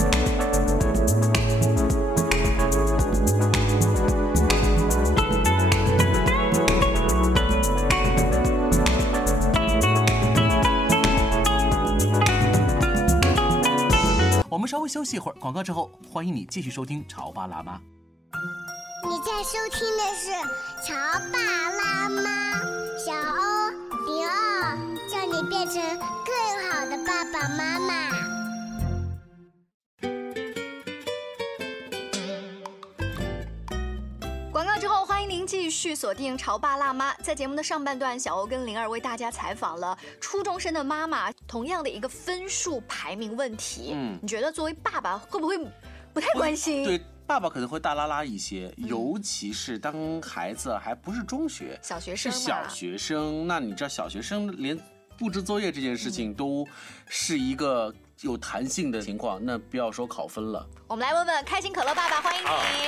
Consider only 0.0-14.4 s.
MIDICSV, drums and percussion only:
0, 0, Header, 1, 2, 480
1, 0, Start_track
1, 0, Tempo, 545455
1, 708, Time_signature, 4, 2, 24, 8
1, 12689, End_track
2, 0, Start_track
2, 0, Title_t, "Drums"
2, 111, Note_on_c, 9, 26, 74
2, 116, Note_on_c, 9, 69, 33
2, 199, Note_off_c, 9, 26, 0
2, 204, Note_off_c, 9, 69, 0
2, 231, Note_on_c, 9, 69, 41
2, 232, Note_on_c, 9, 36, 98
2, 319, Note_off_c, 9, 69, 0
2, 320, Note_off_c, 9, 36, 0
2, 359, Note_on_c, 9, 69, 31
2, 447, Note_off_c, 9, 69, 0
2, 471, Note_on_c, 9, 69, 73
2, 559, Note_off_c, 9, 69, 0
2, 596, Note_on_c, 9, 69, 33
2, 684, Note_off_c, 9, 69, 0
2, 711, Note_on_c, 9, 36, 100
2, 712, Note_on_c, 9, 69, 44
2, 799, Note_off_c, 9, 36, 0
2, 800, Note_off_c, 9, 69, 0
2, 831, Note_on_c, 9, 63, 87
2, 838, Note_on_c, 9, 69, 31
2, 919, Note_off_c, 9, 63, 0
2, 926, Note_off_c, 9, 69, 0
2, 949, Note_on_c, 9, 69, 78
2, 1037, Note_off_c, 9, 69, 0
2, 1078, Note_on_c, 9, 69, 34
2, 1166, Note_off_c, 9, 69, 0
2, 1185, Note_on_c, 9, 26, 74
2, 1190, Note_on_c, 9, 69, 44
2, 1191, Note_on_c, 9, 36, 102
2, 1273, Note_off_c, 9, 26, 0
2, 1278, Note_off_c, 9, 69, 0
2, 1279, Note_off_c, 9, 36, 0
2, 1316, Note_on_c, 9, 69, 31
2, 1404, Note_off_c, 9, 69, 0
2, 1418, Note_on_c, 9, 64, 73
2, 1429, Note_on_c, 9, 69, 67
2, 1506, Note_off_c, 9, 64, 0
2, 1517, Note_off_c, 9, 69, 0
2, 1560, Note_on_c, 9, 69, 33
2, 1648, Note_off_c, 9, 69, 0
2, 1672, Note_on_c, 9, 36, 103
2, 1672, Note_on_c, 9, 69, 41
2, 1760, Note_off_c, 9, 36, 0
2, 1760, Note_off_c, 9, 69, 0
2, 1905, Note_on_c, 9, 63, 57
2, 1912, Note_on_c, 9, 64, 90
2, 1912, Note_on_c, 9, 69, 76
2, 1993, Note_off_c, 9, 63, 0
2, 2000, Note_off_c, 9, 64, 0
2, 2000, Note_off_c, 9, 69, 0
2, 2037, Note_on_c, 9, 26, 77
2, 2042, Note_on_c, 9, 69, 33
2, 2125, Note_off_c, 9, 26, 0
2, 2130, Note_off_c, 9, 69, 0
2, 2151, Note_on_c, 9, 36, 106
2, 2156, Note_on_c, 9, 69, 43
2, 2239, Note_off_c, 9, 36, 0
2, 2244, Note_off_c, 9, 69, 0
2, 2282, Note_on_c, 9, 69, 32
2, 2370, Note_off_c, 9, 69, 0
2, 2394, Note_on_c, 9, 69, 75
2, 2482, Note_off_c, 9, 69, 0
2, 2524, Note_on_c, 9, 69, 32
2, 2612, Note_off_c, 9, 69, 0
2, 2632, Note_on_c, 9, 36, 103
2, 2639, Note_on_c, 9, 69, 43
2, 2720, Note_off_c, 9, 36, 0
2, 2727, Note_off_c, 9, 69, 0
2, 2750, Note_on_c, 9, 63, 81
2, 2766, Note_on_c, 9, 69, 30
2, 2838, Note_off_c, 9, 63, 0
2, 2854, Note_off_c, 9, 69, 0
2, 2880, Note_on_c, 9, 69, 78
2, 2968, Note_off_c, 9, 69, 0
2, 3006, Note_on_c, 9, 69, 32
2, 3094, Note_off_c, 9, 69, 0
2, 3112, Note_on_c, 9, 36, 96
2, 3113, Note_on_c, 9, 26, 70
2, 3118, Note_on_c, 9, 69, 41
2, 3200, Note_off_c, 9, 36, 0
2, 3201, Note_off_c, 9, 26, 0
2, 3206, Note_off_c, 9, 69, 0
2, 3246, Note_on_c, 9, 69, 32
2, 3334, Note_off_c, 9, 69, 0
2, 3349, Note_on_c, 9, 64, 76
2, 3358, Note_on_c, 9, 69, 70
2, 3437, Note_off_c, 9, 64, 0
2, 3446, Note_off_c, 9, 69, 0
2, 3484, Note_on_c, 9, 69, 31
2, 3572, Note_off_c, 9, 69, 0
2, 3593, Note_on_c, 9, 36, 98
2, 3597, Note_on_c, 9, 69, 42
2, 3681, Note_off_c, 9, 36, 0
2, 3685, Note_off_c, 9, 69, 0
2, 3826, Note_on_c, 9, 63, 65
2, 3826, Note_on_c, 9, 64, 70
2, 3838, Note_on_c, 9, 69, 71
2, 3914, Note_off_c, 9, 63, 0
2, 3914, Note_off_c, 9, 64, 0
2, 3926, Note_off_c, 9, 69, 0
2, 3961, Note_on_c, 9, 26, 75
2, 3966, Note_on_c, 9, 69, 32
2, 4049, Note_off_c, 9, 26, 0
2, 4054, Note_off_c, 9, 69, 0
2, 4072, Note_on_c, 9, 36, 98
2, 4081, Note_on_c, 9, 69, 42
2, 4160, Note_off_c, 9, 36, 0
2, 4169, Note_off_c, 9, 69, 0
2, 4194, Note_on_c, 9, 64, 70
2, 4207, Note_on_c, 9, 69, 31
2, 4282, Note_off_c, 9, 64, 0
2, 4295, Note_off_c, 9, 69, 0
2, 4319, Note_on_c, 9, 69, 73
2, 4407, Note_off_c, 9, 69, 0
2, 4446, Note_on_c, 9, 69, 32
2, 4534, Note_off_c, 9, 69, 0
2, 4552, Note_on_c, 9, 36, 95
2, 4556, Note_on_c, 9, 69, 40
2, 4640, Note_off_c, 9, 36, 0
2, 4644, Note_off_c, 9, 69, 0
2, 4668, Note_on_c, 9, 63, 78
2, 4684, Note_on_c, 9, 69, 31
2, 4756, Note_off_c, 9, 63, 0
2, 4772, Note_off_c, 9, 69, 0
2, 4796, Note_on_c, 9, 69, 75
2, 4884, Note_off_c, 9, 69, 0
2, 4921, Note_on_c, 9, 69, 28
2, 5009, Note_off_c, 9, 69, 0
2, 5031, Note_on_c, 9, 36, 91
2, 5032, Note_on_c, 9, 26, 69
2, 5037, Note_on_c, 9, 69, 42
2, 5119, Note_off_c, 9, 36, 0
2, 5120, Note_off_c, 9, 26, 0
2, 5125, Note_off_c, 9, 69, 0
2, 5158, Note_on_c, 9, 64, 57
2, 5163, Note_on_c, 9, 69, 30
2, 5246, Note_off_c, 9, 64, 0
2, 5251, Note_off_c, 9, 69, 0
2, 5262, Note_on_c, 9, 64, 67
2, 5270, Note_off_c, 9, 64, 0
2, 5270, Note_on_c, 9, 64, 64
2, 5275, Note_on_c, 9, 69, 67
2, 5358, Note_off_c, 9, 64, 0
2, 5363, Note_off_c, 9, 69, 0
2, 5402, Note_on_c, 9, 69, 30
2, 5490, Note_off_c, 9, 69, 0
2, 5510, Note_on_c, 9, 36, 101
2, 5517, Note_on_c, 9, 69, 45
2, 5598, Note_off_c, 9, 36, 0
2, 5605, Note_off_c, 9, 69, 0
2, 5736, Note_on_c, 9, 63, 55
2, 5741, Note_on_c, 9, 64, 76
2, 5756, Note_on_c, 9, 69, 76
2, 5824, Note_off_c, 9, 63, 0
2, 5829, Note_off_c, 9, 64, 0
2, 5844, Note_off_c, 9, 69, 0
2, 5878, Note_on_c, 9, 26, 74
2, 5878, Note_on_c, 9, 64, 76
2, 5883, Note_on_c, 9, 69, 35
2, 5966, Note_off_c, 9, 26, 0
2, 5966, Note_off_c, 9, 64, 0
2, 5971, Note_off_c, 9, 69, 0
2, 5992, Note_on_c, 9, 36, 97
2, 5996, Note_on_c, 9, 69, 38
2, 6080, Note_off_c, 9, 36, 0
2, 6084, Note_off_c, 9, 69, 0
2, 6120, Note_on_c, 9, 69, 31
2, 6208, Note_off_c, 9, 69, 0
2, 6239, Note_on_c, 9, 69, 68
2, 6327, Note_off_c, 9, 69, 0
2, 6367, Note_on_c, 9, 69, 31
2, 6455, Note_off_c, 9, 69, 0
2, 6472, Note_on_c, 9, 36, 96
2, 6478, Note_on_c, 9, 69, 38
2, 6560, Note_off_c, 9, 36, 0
2, 6566, Note_off_c, 9, 69, 0
2, 6592, Note_on_c, 9, 63, 76
2, 6604, Note_on_c, 9, 69, 27
2, 6680, Note_off_c, 9, 63, 0
2, 6692, Note_off_c, 9, 69, 0
2, 6718, Note_on_c, 9, 69, 71
2, 6806, Note_off_c, 9, 69, 0
2, 6846, Note_on_c, 9, 69, 30
2, 6934, Note_off_c, 9, 69, 0
2, 6952, Note_on_c, 9, 36, 91
2, 6956, Note_on_c, 9, 26, 72
2, 6961, Note_on_c, 9, 69, 40
2, 7040, Note_off_c, 9, 36, 0
2, 7044, Note_off_c, 9, 26, 0
2, 7049, Note_off_c, 9, 69, 0
2, 7078, Note_on_c, 9, 64, 60
2, 7083, Note_on_c, 9, 69, 29
2, 7166, Note_off_c, 9, 64, 0
2, 7171, Note_off_c, 9, 69, 0
2, 7187, Note_on_c, 9, 64, 62
2, 7193, Note_off_c, 9, 64, 0
2, 7193, Note_on_c, 9, 64, 68
2, 7198, Note_on_c, 9, 69, 65
2, 7281, Note_off_c, 9, 64, 0
2, 7286, Note_off_c, 9, 69, 0
2, 7325, Note_on_c, 9, 69, 31
2, 7413, Note_off_c, 9, 69, 0
2, 7433, Note_on_c, 9, 36, 96
2, 7438, Note_on_c, 9, 69, 40
2, 7521, Note_off_c, 9, 36, 0
2, 7526, Note_off_c, 9, 69, 0
2, 7672, Note_on_c, 9, 64, 76
2, 7675, Note_on_c, 9, 63, 57
2, 7679, Note_on_c, 9, 69, 69
2, 7760, Note_off_c, 9, 64, 0
2, 7763, Note_off_c, 9, 63, 0
2, 7767, Note_off_c, 9, 69, 0
2, 7800, Note_on_c, 9, 26, 76
2, 7805, Note_on_c, 9, 69, 32
2, 7888, Note_off_c, 9, 26, 0
2, 7893, Note_off_c, 9, 69, 0
2, 7913, Note_on_c, 9, 36, 93
2, 7920, Note_on_c, 9, 69, 39
2, 8001, Note_off_c, 9, 36, 0
2, 8008, Note_off_c, 9, 69, 0
2, 8046, Note_on_c, 9, 69, 32
2, 8134, Note_off_c, 9, 69, 0
2, 8157, Note_on_c, 9, 69, 69
2, 8245, Note_off_c, 9, 69, 0
2, 8283, Note_on_c, 9, 69, 31
2, 8371, Note_off_c, 9, 69, 0
2, 8393, Note_on_c, 9, 36, 93
2, 8396, Note_on_c, 9, 69, 39
2, 8481, Note_off_c, 9, 36, 0
2, 8484, Note_off_c, 9, 69, 0
2, 8515, Note_on_c, 9, 63, 73
2, 8523, Note_on_c, 9, 69, 30
2, 8603, Note_off_c, 9, 63, 0
2, 8611, Note_off_c, 9, 69, 0
2, 8637, Note_on_c, 9, 69, 71
2, 8725, Note_off_c, 9, 69, 0
2, 8760, Note_on_c, 9, 69, 29
2, 8848, Note_off_c, 9, 69, 0
2, 8866, Note_on_c, 9, 26, 72
2, 8871, Note_on_c, 9, 69, 41
2, 8872, Note_on_c, 9, 36, 94
2, 8954, Note_off_c, 9, 26, 0
2, 8959, Note_off_c, 9, 69, 0
2, 8960, Note_off_c, 9, 36, 0
2, 8995, Note_on_c, 9, 64, 59
2, 9000, Note_on_c, 9, 69, 30
2, 9083, Note_off_c, 9, 64, 0
2, 9088, Note_off_c, 9, 69, 0
2, 9109, Note_on_c, 9, 64, 70
2, 9114, Note_off_c, 9, 64, 0
2, 9114, Note_on_c, 9, 64, 69
2, 9114, Note_on_c, 9, 69, 68
2, 9202, Note_off_c, 9, 64, 0
2, 9202, Note_off_c, 9, 69, 0
2, 9240, Note_on_c, 9, 69, 30
2, 9328, Note_off_c, 9, 69, 0
2, 9351, Note_on_c, 9, 36, 90
2, 9354, Note_on_c, 9, 69, 40
2, 9439, Note_off_c, 9, 36, 0
2, 9442, Note_off_c, 9, 69, 0
2, 9587, Note_on_c, 9, 64, 76
2, 9590, Note_on_c, 9, 63, 57
2, 9590, Note_on_c, 9, 69, 68
2, 9675, Note_off_c, 9, 64, 0
2, 9678, Note_off_c, 9, 63, 0
2, 9678, Note_off_c, 9, 69, 0
2, 9714, Note_on_c, 9, 26, 80
2, 9714, Note_on_c, 9, 64, 79
2, 9719, Note_on_c, 9, 69, 31
2, 9802, Note_off_c, 9, 26, 0
2, 9802, Note_off_c, 9, 64, 0
2, 9807, Note_off_c, 9, 69, 0
2, 9831, Note_on_c, 9, 36, 89
2, 9833, Note_on_c, 9, 69, 37
2, 9919, Note_off_c, 9, 36, 0
2, 9921, Note_off_c, 9, 69, 0
2, 9960, Note_on_c, 9, 69, 29
2, 10048, Note_off_c, 9, 69, 0
2, 10075, Note_on_c, 9, 69, 71
2, 10163, Note_off_c, 9, 69, 0
2, 10199, Note_on_c, 9, 69, 31
2, 10287, Note_off_c, 9, 69, 0
2, 10310, Note_on_c, 9, 36, 100
2, 10312, Note_on_c, 9, 69, 41
2, 10398, Note_off_c, 9, 36, 0
2, 10400, Note_off_c, 9, 69, 0
2, 10427, Note_on_c, 9, 63, 74
2, 10443, Note_on_c, 9, 69, 29
2, 10515, Note_off_c, 9, 63, 0
2, 10531, Note_off_c, 9, 69, 0
2, 10558, Note_on_c, 9, 69, 71
2, 10646, Note_off_c, 9, 69, 0
2, 10684, Note_on_c, 9, 69, 28
2, 10772, Note_off_c, 9, 69, 0
2, 10790, Note_on_c, 9, 36, 98
2, 10792, Note_on_c, 9, 26, 80
2, 10797, Note_on_c, 9, 69, 40
2, 10878, Note_off_c, 9, 36, 0
2, 10880, Note_off_c, 9, 26, 0
2, 10885, Note_off_c, 9, 69, 0
2, 10919, Note_on_c, 9, 64, 61
2, 10924, Note_on_c, 9, 69, 29
2, 11007, Note_off_c, 9, 64, 0
2, 11012, Note_off_c, 9, 69, 0
2, 11028, Note_on_c, 9, 64, 70
2, 11031, Note_off_c, 9, 64, 0
2, 11031, Note_on_c, 9, 64, 76
2, 11036, Note_on_c, 9, 69, 65
2, 11119, Note_off_c, 9, 64, 0
2, 11124, Note_off_c, 9, 69, 0
2, 11165, Note_on_c, 9, 69, 31
2, 11253, Note_off_c, 9, 69, 0
2, 11270, Note_on_c, 9, 36, 92
2, 11278, Note_on_c, 9, 69, 43
2, 11358, Note_off_c, 9, 36, 0
2, 11366, Note_off_c, 9, 69, 0
2, 11394, Note_on_c, 9, 63, 79
2, 11407, Note_on_c, 9, 69, 32
2, 11482, Note_off_c, 9, 63, 0
2, 11495, Note_off_c, 9, 69, 0
2, 11506, Note_on_c, 9, 63, 56
2, 11509, Note_on_c, 9, 64, 88
2, 11516, Note_on_c, 9, 69, 75
2, 11594, Note_off_c, 9, 63, 0
2, 11597, Note_off_c, 9, 64, 0
2, 11604, Note_off_c, 9, 69, 0
2, 11639, Note_on_c, 9, 26, 85
2, 11644, Note_on_c, 9, 69, 31
2, 11727, Note_off_c, 9, 26, 0
2, 11732, Note_off_c, 9, 69, 0
2, 11750, Note_on_c, 9, 36, 93
2, 11754, Note_on_c, 9, 69, 40
2, 11838, Note_off_c, 9, 36, 0
2, 11842, Note_off_c, 9, 69, 0
2, 11877, Note_on_c, 9, 64, 83
2, 11885, Note_on_c, 9, 69, 29
2, 11965, Note_off_c, 9, 64, 0
2, 11973, Note_off_c, 9, 69, 0
2, 11997, Note_on_c, 9, 69, 73
2, 12085, Note_off_c, 9, 69, 0
2, 12126, Note_on_c, 9, 69, 33
2, 12214, Note_off_c, 9, 69, 0
2, 12230, Note_on_c, 9, 36, 102
2, 12233, Note_on_c, 9, 49, 99
2, 12238, Note_on_c, 9, 69, 53
2, 12318, Note_off_c, 9, 36, 0
2, 12321, Note_off_c, 9, 49, 0
2, 12326, Note_off_c, 9, 69, 0
2, 12352, Note_on_c, 9, 63, 86
2, 12366, Note_on_c, 9, 69, 32
2, 12440, Note_off_c, 9, 63, 0
2, 12454, Note_off_c, 9, 69, 0
2, 12602, Note_on_c, 9, 69, 64
2, 12689, Note_off_c, 9, 69, 0
2, 12689, End_track
0, 0, End_of_file